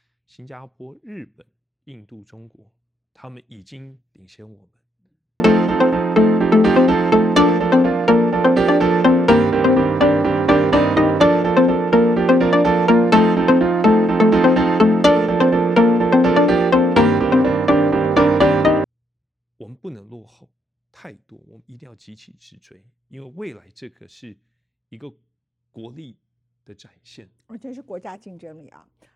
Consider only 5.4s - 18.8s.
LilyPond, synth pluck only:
\new Staff \with { instrumentName = "Synth pluck" } { \time 4/4 \key bes \major \tempo 4 = 125 <a a'>16 r8 <c' c''>16 r8 <a a'>8 r16 <a a'>16 r16 <c' c''>16 r8 <a a'>16 r16 | <d' d''>16 r8 <c' c''>16 r8 <bes bes'>8 r16 <c' c''>16 r16 <d' d''>16 r8 <c' c''>16 r16 | <bes bes'>16 r8 <c' c''>16 r8 <d' d''>8. r16 <d' d''>16 r16 <d' d''>16 r16 <ees' ees''>16 r16 | <d' d''>16 r8 <c' c''>16 r8 <bes bes'>8 r16 <c' c''>16 r16 <d' d''>16 r8 <bes bes'>16 r16 |
<a a'>16 r8 <c' c''>16 r8 <a a'>8 r16 <a a'>16 r16 <c' c''>16 r8 <a a'>16 r16 | <d' d''>16 r8 <c' c''>16 r8 <bes bes'>8 r16 <c' c''>16 r16 <d' d''>16 r8 <c' c''>16 r16 | <bes bes'>16 r8 <c' c''>16 r8 <d' d''>8. r16 <d' d''>16 r16 <d' d''>16 r16 <ees' ees''>16 r16 | }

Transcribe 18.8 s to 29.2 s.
我们不能落后太多，我们一定要急起直追，因为未来这个是一个国力的展现，而且是国家竞争力啊。